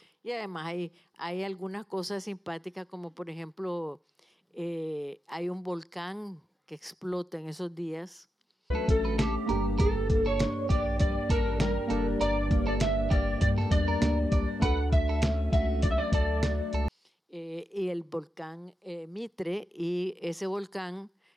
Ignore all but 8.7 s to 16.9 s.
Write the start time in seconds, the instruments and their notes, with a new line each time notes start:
Already playing: steel-string acoustic guitar F#3 A3 C#4, synth keys A3 D4 A4 F#5, electric slide guitar B4
8.75 clean electric guitar A4
8.88 analog synth bass A1, steel-string acoustic guitar C#4, electric slide guitar A4, kick, closed hi-hat
9.05 clean electric guitar B4
9.18 electric slide guitar G4, clean electric guitar A4, snare, closed hi-hat
9.46 analog synth bass G1, steel-string acoustic guitar G2, synth keys A#3 D4 G4, clean electric guitar A#4, closed hi-hat
9.78 steel-string acoustic guitar G2, electric slide guitar A4, clean electric guitar A#4, kick, closed hi-hat
10.10 steel-string acoustic guitar A#3, kick, closed hi-hat
10.26 clean electric guitar A4, electric slide guitar C#5
10.39 steel-string acoustic guitar D4, snare, closed hi-hat
10.69 analog synth bass A#1, steel-string acoustic guitar A#3, clean electric guitar G4, electric slide guitar D5, kick, closed hi-hat
10.99 steel-string acoustic guitar G3, electric slide guitar D5, kick, closed hi-hat
11.30 analog synth bass A1, steel-string acoustic guitar D4, clean electric guitar A4, electric slide guitar A#4, kick, closed hi-hat
11.60 steel-string acoustic guitar G3, electric slide guitar A#4, snare, closed hi-hat
11.88 analog synth bass F#1, synth keys A#3 D4 G4, steel-string acoustic guitar D4, clean electric guitar A4, closed hi-hat
11.93 synth keys D5
12.21 analog synth bass G1, steel-string acoustic guitar G2, clean electric guitar A#4, electric slide guitar D5, closed hi-hat
12.51 steel-string acoustic guitar A#3, kick, closed hi-hat
12.67 clean electric guitar A4, electric slide guitar D5
12.80 steel-string acoustic guitar D4, electric slide guitar E5, snare, closed hi-hat
13.10 analog synth bass G1, steel-string acoustic guitar A#3, clean electric guitar G4, electric slide guitar D5, kick, closed hi-hat
13.41 analog synth bass G2, steel-string acoustic guitar G3, electric slide guitar D5, kick, closed hi-hat
13.58 clean electric guitar A4, snare
13.71 analog synth bass E2, steel-string acoustic guitar D4, electric slide guitar D5, kick, closed hi-hat
13.88 clean electric guitar A#4
14.01 analog synth bass D2, steel-string acoustic guitar G3, synth keys A#3 D4 G4 D5, clean electric guitar A#4, snare, closed hi-hat
14.32 analog synth bass C#2, steel-string acoustic guitar D4, clean electric guitar D5, kick, closed hi-hat
14.60 analog synth bass D2, synth keys A3 D4 F#4, clean electric guitar B4, electric slide guitar F#5, kick, closed hi-hat
14.65 synth keys A4
14.92 steel-string acoustic guitar A3, electric slide guitar E5, kick, closed hi-hat
15.09 clean electric guitar A4
15.22 steel-string acoustic guitar C#4, snare, closed hi-hat
15.52 analog synth bass C#2, steel-string acoustic guitar A3, clean electric guitar F#4, electric slide guitar E5, kick, closed hi-hat
15.82 steel-string acoustic guitar F#3, electric slide guitar D5, kick, closed hi-hat
15.91 electric slide guitar E5
15.98 electric slide guitar D5
16.12 analog synth bass D2, clean electric guitar A4, electric slide guitar D5, kick, closed hi-hat
16.43 steel-string acoustic guitar F#3, snare, closed hi-hat
16.73 analog synth bass C#2, clean electric guitar A4, closed hi-hat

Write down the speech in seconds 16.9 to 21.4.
eh, y el volcán eh, Mitre, y ese volcán